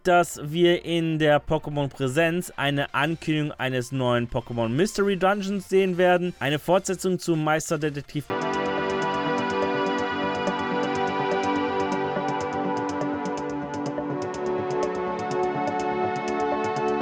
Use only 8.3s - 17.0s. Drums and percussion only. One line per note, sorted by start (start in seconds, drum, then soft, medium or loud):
8.42 closed hi-hat soft
8.53 closed hi-hat medium
8.66 closed hi-hat soft
8.78 low woodblock soft
8.90 closed hi-hat soft
9.02 closed hi-hat medium
9.14 closed hi-hat soft
9.38 closed hi-hat soft
9.50 closed hi-hat medium
9.62 closed hi-hat soft
9.62 low woodblock soft
9.86 closed hi-hat soft
9.98 closed hi-hat medium
10.35 closed hi-hat soft
10.47 closed hi-hat medium
10.47 low woodblock soft
10.59 closed hi-hat soft
10.83 closed hi-hat soft
10.95 closed hi-hat medium
11.07 closed hi-hat soft
11.31 closed hi-hat soft
11.31 low woodblock soft
11.43 closed hi-hat medium
11.56 closed hi-hat soft
11.80 closed hi-hat medium
11.92 closed hi-hat medium
12.16 low woodblock soft
12.28 closed hi-hat soft
12.40 closed hi-hat medium
12.53 closed hi-hat soft
12.77 closed hi-hat soft
12.89 closed hi-hat medium
13.01 closed hi-hat soft
13.01 low woodblock soft
13.25 closed hi-hat soft
13.37 closed hi-hat medium
13.50 closed hi-hat soft
13.74 closed hi-hat soft
13.86 closed hi-hat medium
13.98 low woodblock soft
14.22 closed hi-hat medium
14.34 closed hi-hat medium
14.46 closed hi-hat soft
14.71 closed hi-hat medium
14.83 closed hi-hat medium
14.83 low woodblock soft
14.95 closed hi-hat soft
15.19 closed hi-hat soft
15.31 closed hi-hat medium
15.43 closed hi-hat soft
15.67 closed hi-hat medium
15.67 low woodblock soft
15.80 closed hi-hat medium
16.16 closed hi-hat medium
16.28 closed hi-hat medium
16.40 closed hi-hat soft
16.52 low woodblock soft
16.64 closed hi-hat medium
16.76 closed hi-hat medium
16.88 closed hi-hat soft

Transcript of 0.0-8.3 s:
dass wir in der Pokémon Präsenz eine Ankündigung eines neuen Pokémon Mystery Dungeons sehen werden, eine Fortsetzung zu Meisterdetektiv